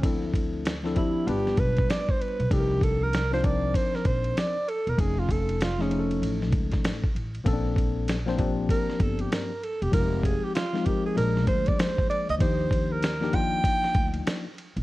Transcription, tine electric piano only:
X:1
M:4/4
L:1/16
Q:"Swing 16ths" 1/4=97
K:Bb
V:1 name="Tine electric piano"
[F,CD=EA]4 z [F,CDEA] [F,CDEG]2 [G,=B,DF=B]6- [G,B,DFB] z | [F,CDEAB]4 z [F,CDEF] [F,CDEB]6- [F,CDEB] z3 | [F,A,^CE^g]4 z [F,A,CE^G] [F,A,CEGA]6- [F,A,CEGA] z3 | [F,B,C^CDA]4 z [F,B,=CDc] [F,B,CDG]6- [F,B,CDG] z3 |
[F,_A,CEFG]4 z [F,A,CEF] [F,A,CEB]2 [F,A,B,D_A]6- [F,A,B,DA] z | [F,B,DEG]4 z [F,B,DEG] [F,B,DEF]6- [F,B,DEF] z3 |]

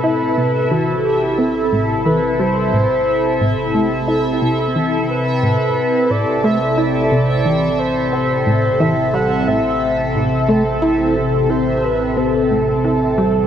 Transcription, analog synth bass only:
X:1
M:4/4
L:1/8
Q:1/4=89
K:Am
V:1 name="Analog synth bass" clef=bass
E C, E, z C A,, E, G, | A,, z A,, A, E C, E, z | A,, z A,, A, E C, E, z | C A,, E, G, A,, z A,, A, |
E C, E, z C A,, E, G, |]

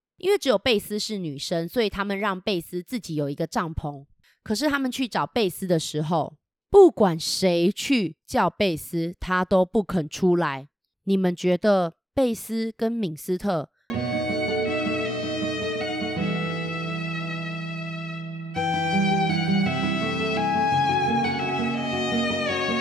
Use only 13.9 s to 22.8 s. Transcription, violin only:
X:1
M:6/8
L:1/16
Q:3/8=54
K:Bphr
V:1 name="Violin"
f4 e2 ^d4 f2 | e8- e2 z2 | g4 f2 e4 ^g2- | ^g3 f e2 ^d4 ^c2 |]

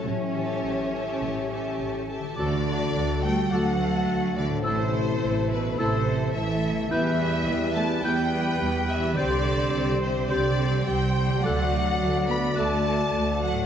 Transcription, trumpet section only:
X:1
M:4/4
L:1/8
Q:1/4=106
K:Amix
V:1 name="Trumpet section"
z8 | [K:Dmix] A4 A4 | A4 A2 A2 | B4 B4 |
c4 c2 c2 | d8 |]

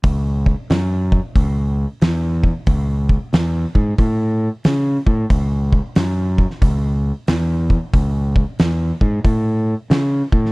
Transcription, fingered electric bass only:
X:1
M:4/4
L:1/8
Q:"Swing" 1/4=91
K:C#m
V:1 name="Fingered electric bass" clef=bass
C,,2 F,,2 C,,2 E,,2 | C,,2 E,, G,, A,,2 C, A,, | C,,2 F,,2 C,,2 E,,2 | C,,2 E,, G,, A,,2 C, A,, |]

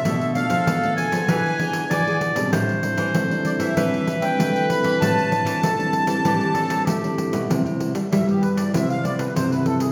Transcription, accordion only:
X:1
M:4/4
L:1/16
Q:1/4=97
K:Am
V:1 name="Accordion"
e2 f4 ^g8 z2 | z6 d e4 g3 b2 | a12 z4 | [K:C] z4 e G B d e f d B c B A _A |]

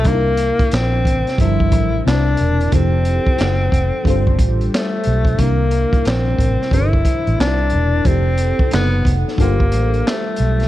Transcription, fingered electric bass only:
X:1
M:4/4
L:1/16
Q:"Swing 16ths" 1/4=90
K:Gdor
V:1 name="Fingered electric bass" clef=bass
C,,3 z B,,,2 A,,, z G,,,2 A,,,2 C,,2 E,,,2 | F,,,3 z ^F,,,2 =F,,, z G,,,2 A,,,2 z2 =B,,,2 | C,,3 z B,,,2 A,,, z G,,,2 z A,,, C,,2 E,,,2 | F,,,3 z ^F,,,2 =F,,, z G,,,2 A,,,2 z2 =B,,,2 |]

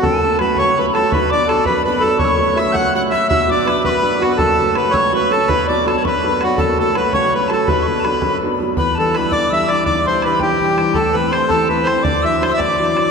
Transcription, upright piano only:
X:1
M:6/8
L:1/8
Q:3/8=110
K:Bm
V:1 name="Upright piano" clef=bass
[F,,,F,,] [F,A,C] [F,A,C] C,, [F,A,C] [F,A,C] | [B,,,B,,] [F,B,D] [F,B,D] F,, [F,B,D] [F,B,D] | [F,,,F,,] [F,A,C] [F,A,C] C,, [F,A,C] [F,A,C] | [B,,,B,,] [F,B,D] [F,B,D] F,, [F,B,D] [F,B,D] |
[F,,,F,,] [F,A,C] [F,A,C] C,, [F,A,C] [F,A,C] | [B,,,B,,] [F,B,D] [F,B,D] F,, [F,B,D] [F,B,D] | [F,,,F,,] [F,A,C] [F,A,C] C,, [F,A,C] [F,A,C] | [B,,,B,,] [F,B,D] [F,B,D] F,, [F,B,D] [F,B,D] |
[K:Em] E,, [E,G,D] [E,G,D] B,,, [E,G,D] [E,G,D] | B,,, [E,G,D] [E,G,D] B,,, [E,G,D] [E,G,D] | A,, [E,A,C] [E,A,C] E,, [E,A,C] [E,A,C] | D,, [E,F,D] [E,F,D] A,,, [E,F,D] [E,F,D] |]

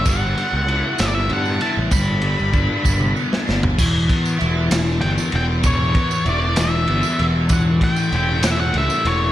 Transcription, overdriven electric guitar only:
X:1
M:6/8
L:1/8
Q:3/8=65
K:Edor
V:1 name="Overdriven electric guitar" clef=bass
G, G, E G, B, E | G, G, D G, B, D | E, B, E E, B, E, | E, B, E E, B, E, |
E, A, C E, A, E, |]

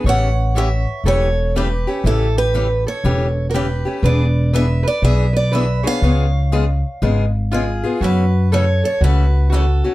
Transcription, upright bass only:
X:1
M:4/4
L:1/8
Q:"Swing" 1/4=121
K:A
V:1 name="Upright bass" clef=bass
A,,,4 E,,,4 | A,,,4 E,,,4 | E,,,4 B,,,4 | C,,4 G,,,4 |
F,,4 C,,4 |]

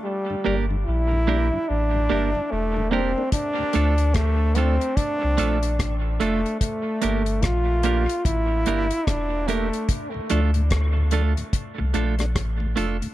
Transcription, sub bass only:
X:1
M:4/4
L:1/16
Q:"Swing 16ths" 1/4=73
K:Dm
V:1 name="Sub bass" clef=bass
z2 G,,,2 B,,,3 z A,,,2 G,,, z E,,,3 z | z2 D,,2 D,,3 z2 C,, B,,,2 A,,,2 F,,, z | z2 G,,,2 B,,,3 z A,,,2 G,,, z E,,,3 z | z2 D,,2 D,,3 z2 C,, B,,,2 A,,,2 F,,, z |]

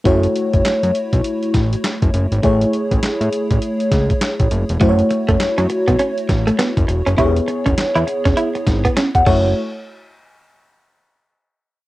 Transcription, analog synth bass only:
X:1
M:4/4
L:1/16
Q:"Swing 16ths" 1/4=101
K:F#m
V:1 name="Analog synth bass" clef=bass
F,,,2 z F,,, F,, F,, z B,,, z2 A,,,2 z F,,, F,,, G,,, | A,,,2 z A,,, z A,, z A,,, z2 C,,2 z A,,, F,,, E,,, | F,,,2 z F,,, F,, F,, z B,,, z2 A,,,2 z F,,, E,,, F,,, | E,,,2 z E,,, E,, E,, z E,,, z2 G,,,2 z E,,, F,,,2 |
z16 |]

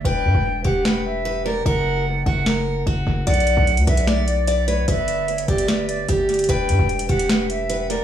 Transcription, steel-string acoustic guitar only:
X:1
M:4/4
L:1/8
Q:1/4=149
K:Edor
V:1 name="Steel-string acoustic guitar"
B2 z G B2 B ^A | ^A2 z F A2 F2 | d2 z B d2 d B | B2 z G B2 G2 |
B2 z G B2 B ^A |]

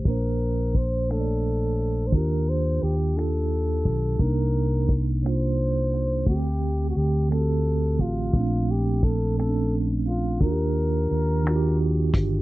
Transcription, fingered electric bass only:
X:1
M:6/8
L:1/8
Q:3/8=58
K:Bb
V:1 name="Fingered electric bass" clef=bass
B,,,6 | E,,2 E,,3 _C,, | C,,6 | D,,2 D,,3 A,,, |
B,,,6 | E,,2 E,,3 G,,, |]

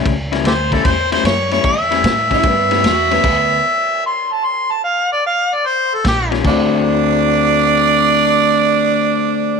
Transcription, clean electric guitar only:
X:1
M:4/4
L:1/8
Q:"Swing" 1/4=150
K:Dmix
V:1 name="Clean electric guitar"
[A,,G,^CE] [A,,G,CE] z [A,,G,CE] z [A,,G,CE] z [A,,G,CE] | z [A,,G,^CE] z [A,,G,CE] z [A,,G,CE] z [A,,G,CE] | z8 | z6 z [_E,G,_D=F] |
[D,A,CF]8- | [D,A,CF]8 |]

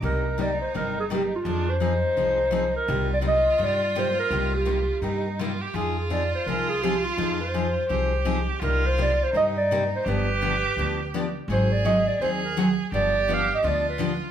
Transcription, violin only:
X:1
M:4/4
L:1/8
Q:"Swing" 1/4=168
K:Cm
V:1 name="Violin"
E8 | D2 E6 | F8- | F4 E2 F G |
F8- | F4 G4 | F4 E4 | G6- G z |
A4 A4 | G4 F4 |]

